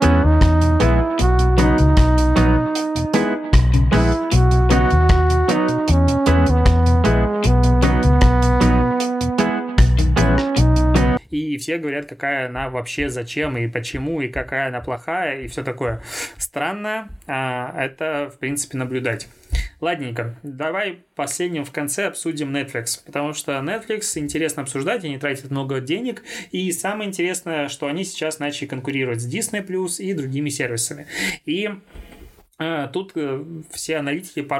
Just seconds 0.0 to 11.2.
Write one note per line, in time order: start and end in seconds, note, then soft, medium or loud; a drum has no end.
0.00 0.13 E3 medium
0.00 0.21 G#3 medium
0.00 0.13 G#3 medium
0.00 0.20 B3 medium
0.00 0.21 B3 medium
0.00 0.13 B3 medium
0.00 0.26 C#4 loud
0.00 0.20 E4 medium
0.00 0.22 E4 loud
0.00 0.20 G#4 medium
0.00 0.20 B4 loud
0.00 closed hi-hat medium
0.04 0.21 E2 loud
0.24 0.40 D#2 medium
0.24 0.84 D#4 loud
0.41 0.76 E2 medium
0.41 kick loud
0.41 cross-stick loud
0.41 closed hi-hat medium
0.61 0.71 E2 medium
0.61 0.71 B2 medium
0.61 closed hi-hat medium
0.80 0.99 A#1 medium
0.80 0.90 E3 medium
0.80 0.99 G#3 medium
0.80 0.90 G#3 medium
0.80 0.98 B3 loud
0.80 0.99 B3 medium
0.80 0.91 B3 medium
0.80 0.98 E4 medium
0.80 1.00 E4 medium
0.80 1.20 E4 loud
0.80 0.98 G#4 medium
0.80 0.98 B4 medium
0.80 closed hi-hat medium
1.19 1.71 B1 medium
1.19 1.34 B2 loud
1.19 1.56 F#4 loud
1.19 closed hi-hat medium
1.39 1.49 B2 medium
1.39 closed hi-hat soft
1.57 1.73 C#3 medium
1.57 1.68 D#3 medium
1.57 1.76 F#3 medium
1.57 1.68 F#3 medium
1.57 1.75 B3 medium
1.57 1.68 B3 medium
1.57 1.77 B3 medium
1.57 1.76 D#4 medium
1.57 1.77 D#4 medium
1.57 3.63 D#4 loud
1.57 1.76 F#4 medium
1.57 1.76 B4 loud
1.57 closed hi-hat medium
1.78 1.96 C#2 medium
1.78 1.88 B2 medium
1.78 closed hi-hat soft
1.97 2.31 B1 medium
1.97 kick loud
1.97 cross-stick loud
1.97 closed hi-hat medium
2.18 2.27 B2 medium
2.18 closed hi-hat medium
2.35 2.55 A#1 medium
2.35 2.46 D#3 medium
2.35 2.46 F#3 medium
2.35 2.54 F#3 medium
2.35 2.53 B3 medium
2.35 2.46 B3 medium
2.35 2.55 B3 medium
2.35 2.54 D#4 medium
2.35 2.55 D#4 medium
2.35 2.54 F#4 medium
2.35 2.54 B4 medium
2.35 closed hi-hat medium
2.56 2.66 B2 medium
2.75 closed hi-hat medium
2.95 3.05 E2 medium
2.95 3.05 B2 medium
2.95 closed hi-hat medium
3.13 3.24 E3 medium
3.13 3.24 G#3 medium
3.13 3.32 G#3 medium
3.13 3.31 B3 medium
3.13 3.24 B3 medium
3.13 3.33 B3 medium
3.13 3.32 E4 medium
3.13 3.33 E4 loud
3.13 3.32 G#4 medium
3.13 3.32 B4 loud
3.13 closed hi-hat medium
3.53 3.87 B1 loud
3.53 kick loud
3.53 cross-stick loud
3.53 closed hi-hat medium
3.73 3.83 E2 soft
3.73 3.83 B2 medium
3.73 3.87 C#3 medium
3.73 closed hi-hat soft
3.91 4.11 A#1 medium
3.91 4.07 D#3 medium
3.91 4.02 E3 medium
3.91 4.10 G#3 medium
3.91 4.02 G#3 medium
3.91 4.09 B3 medium
3.91 4.03 B3 medium
3.91 4.11 B3 medium
3.91 4.10 E4 medium
3.91 4.11 E4 medium
3.91 4.36 E4 medium
3.91 4.10 G#4 medium
3.91 4.10 B4 medium
3.91 cross-stick medium
3.91 open hi-hat soft
4.12 closed hi-hat soft
4.31 4.84 B1 medium
4.31 4.46 B2 medium
4.31 4.72 F#4 medium
4.31 closed hi-hat medium
4.51 4.61 B2 medium
4.51 closed hi-hat soft
4.69 4.85 C#3 medium
4.69 4.80 D#3 medium
4.69 4.89 F#3 medium
4.69 4.80 F#3 medium
4.69 4.88 B3 medium
4.69 4.80 B3 medium
4.69 4.89 B3 medium
4.69 4.88 D#4 medium
4.69 4.90 D#4 medium
4.69 4.88 F#4 medium
4.69 5.53 F#4 loud
4.69 4.88 B4 loud
4.69 closed hi-hat medium
4.90 5.42 D#2 medium
4.90 5.00 B2 medium
4.90 closed hi-hat soft
5.09 kick loud
5.09 cross-stick loud
5.09 closed hi-hat medium
5.29 5.39 B2 medium
5.29 closed hi-hat medium
5.48 5.58 D#3 medium
5.48 5.58 F#3 medium
5.48 5.67 F#3 medium
5.48 5.66 B3 medium
5.48 5.58 B3 medium
5.48 5.67 B3 medium
5.48 5.66 D#4 medium
5.48 5.68 D#4 medium
5.48 5.93 D#4 medium
5.48 5.66 F#4 medium
5.48 5.66 B4 loud
5.48 closed hi-hat medium
5.68 5.78 B2 medium
5.68 closed hi-hat soft
5.88 6.06 E2 loud
5.88 6.51 C#4 loud
5.88 closed hi-hat medium
6.07 6.17 E2 medium
6.07 6.17 B2 medium
6.07 closed hi-hat medium
6.26 6.45 E2 medium
6.26 6.37 E3 medium
6.26 6.45 G#3 medium
6.26 6.37 G#3 medium
6.26 6.44 B3 medium
6.26 6.37 B3 medium
6.26 6.45 B3 medium
6.26 6.44 E4 medium
6.26 6.46 E4 medium
6.26 6.44 G#4 medium
6.26 6.45 B4 loud
6.26 closed hi-hat medium
6.46 6.64 D#2 medium
6.46 7.09 B3 medium
6.46 closed hi-hat soft
6.66 7.00 E2 medium
6.66 kick loud
6.66 cross-stick loud
6.66 closed hi-hat medium
6.86 6.95 E2 medium
6.86 6.95 B2 medium
6.86 closed hi-hat soft
7.04 7.23 A#1 medium
7.04 7.15 E3 medium
7.04 7.23 G#3 medium
7.04 7.15 G#3 medium
7.04 7.48 G#3 medium
7.04 7.22 B3 medium
7.04 7.15 B3 medium
7.04 7.23 B3 medium
7.04 7.22 E4 medium
7.04 7.24 E4 medium
7.04 7.23 G#4 medium
7.04 7.23 B4 medium
7.04 closed hi-hat medium
7.44 7.96 B1 medium
7.44 7.58 B2 loud
7.44 7.84 B3 medium
7.44 closed hi-hat medium
7.63 7.73 B2 medium
7.63 closed hi-hat soft
7.82 7.97 C#3 medium
7.82 7.93 D#3 medium
7.82 8.01 F#3 medium
7.82 7.93 F#3 medium
7.82 8.00 B3 medium
7.82 7.93 B3 medium
7.82 8.02 B3 medium
7.82 9.88 B3 loud
7.82 8.01 D#4 medium
7.82 8.02 D#4 medium
7.82 8.01 F#4 medium
7.82 8.01 B4 loud
7.82 closed hi-hat medium
8.03 8.20 C#2 medium
8.03 8.13 B2 medium
8.03 closed hi-hat soft
8.21 8.56 B1 medium
8.21 kick loud
8.21 cross-stick loud
8.21 closed hi-hat medium
8.42 8.52 B2 medium
8.42 closed hi-hat medium
8.60 8.79 A#1 loud
8.60 8.71 D#3 medium
8.60 8.79 F#3 medium
8.60 8.71 F#3 medium
8.60 8.79 B3 medium
8.60 8.71 B3 medium
8.60 8.80 B3 medium
8.60 8.79 D#4 medium
8.60 8.80 D#4 medium
8.60 8.79 F#4 medium
8.60 8.79 B4 loud
8.60 closed hi-hat medium
8.82 8.91 B2 medium
9.00 closed hi-hat medium
9.21 9.30 E2 medium
9.21 9.30 B2 medium
9.21 closed hi-hat medium
9.38 9.49 E3 medium
9.38 9.57 G#3 medium
9.38 9.49 G#3 medium
9.38 9.57 B3 medium
9.38 9.49 B3 medium
9.38 9.58 B3 loud
9.38 9.57 E4 medium
9.38 9.58 E4 loud
9.38 9.57 G#4 medium
9.38 9.57 B4 loud
9.38 closed hi-hat medium
9.78 10.13 B1 medium
9.78 kick loud
9.78 cross-stick loud
9.78 closed hi-hat loud
9.98 10.08 E2 medium
9.98 10.08 B2 medium
9.98 10.12 D#3 medium
9.98 closed hi-hat medium
10.16 10.36 A#1 medium
10.16 10.27 E3 medium
10.16 10.32 E3 medium
10.16 10.35 G#3 medium
10.16 10.27 G#3 medium
10.16 10.35 B3 loud
10.16 10.36 B3 medium
10.16 10.28 B3 medium
10.16 10.61 C#4 medium
10.16 10.35 E4 medium
10.16 10.36 E4 loud
10.16 10.35 G#4 medium
10.16 10.36 B4 loud
10.16 closed hi-hat medium
10.37 muted clean electric guitar stroke soft
10.37 cross-stick medium
10.56 11.09 B1 medium
10.56 10.71 B2 medium
10.56 11.00 D#4 medium
10.56 closed hi-hat loud
10.76 10.86 B2 medium
10.76 closed hi-hat soft
10.94 11.10 C#3 medium
10.94 11.05 D#3 medium
10.94 11.14 F#3 medium
10.94 11.05 F#3 medium
10.94 11.05 B3 medium
10.94 11.13 B3 medium
10.94 11.14 B3 medium
10.94 11.17 B3 medium
10.94 11.13 D#4 medium
10.94 11.15 D#4 medium
10.94 11.13 F#4 medium
10.94 11.14 B4 loud
10.94 closed hi-hat medium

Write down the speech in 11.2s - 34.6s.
и все говорят, какая она вообще, зачем и почему, и какая она плохая, и все такое странно а, это, в принципе, наблюдать. Ладненько, давай последним в конце обсудим Netflix, потому что Netflix интересно обсуждать, они тратят много денег, и самое интересное, что они сейчас начали конкурировать с Disney Plus и другими сервисами. И тут э, все аналитики